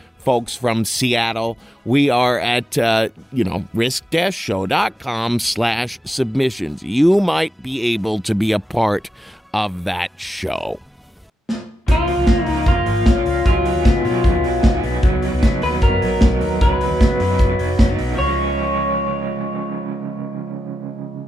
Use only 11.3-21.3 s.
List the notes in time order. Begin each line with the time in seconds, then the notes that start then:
11.49 snare
11.88 C#2 C#3 F3 A#3 F4, kick, closed hi-hat
12.07 F3, open hi-hat
12.17 C#2 F3 A#3 F4
12.27 C#3 A#3, kick, snare, closed hi-hat
12.44 C#2 C#3 F3 A#3 D#4 F4, open hi-hat
12.66 F1 A#3 F4, kick, closed hi-hat
12.76 F3 A#3 F4
12.86 G#1 F3, open hi-hat
13.06 C#4, kick, snare, closed hi-hat
13.15 F3 A#3 F4
13.26 C#2 A#3, open hi-hat
13.45 C#2 F#3 B3 D#4 F4 G#4, kick, closed hi-hat
13.65 F#3, open hi-hat
13.74 D#2 B3 D#4 G#4
13.85 C#3 B3, kick, snare, closed hi-hat
14.05 B2 C#3 F#3 B3 D#4 G#4, open hi-hat
14.24 D#2 B3, kick, closed hi-hat
14.34 B3 D#4 G#4
14.44 B1 F#3, open hi-hat
14.63 C#2 D#4, kick, snare, closed hi-hat
14.73 B3 D#4 G#4
14.83 B1 B3, open hi-hat
15.03 C#2 C#3 F#3 B3 D#4, kick, closed hi-hat
15.22 F#3, open hi-hat
15.33 C#2 F#3 B3 D#4
15.43 C#3 B3, kick, snare, closed hi-hat
15.62 D#2 C#3 F#3 B3 D#4 B4, open hi-hat
15.82 F#1 B3 A#4, kick, closed hi-hat
15.94 F#3 B3 D#4
16.02 A#1 F#3, open hi-hat
16.21 B1 D#4, kick, snare, closed hi-hat
16.33 F#3 B3 D#4
16.41 D#2 B3, open hi-hat
16.61 C#2 C#3 F#3 B3 D#4 B4, kick, closed hi-hat
16.81 F#3, open hi-hat
16.91 D#2 F#3 B3 D#4
17.00 C#3 B3, kick, snare, closed hi-hat
17.20 F#2 C#3 F#3 B3 D#4, open hi-hat
17.39 F#1 B3, kick, closed hi-hat
17.49 F#3 B3 D#4
17.59 F1 F#3, open hi-hat
17.79 F#1 C#4, kick, snare, closed hi-hat
17.89 F#3 B3 D#4
17.98 B1 B3, open hi-hat
18.12 C#3 F3
18.18 C#2 F3 G#3 C#5
18.27 G#3 C#4
18.33 C#4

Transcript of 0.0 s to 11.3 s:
folks from Seattle. We are at, uh, you know, risk-show.com slash submissions. You might be able to be a part of that show.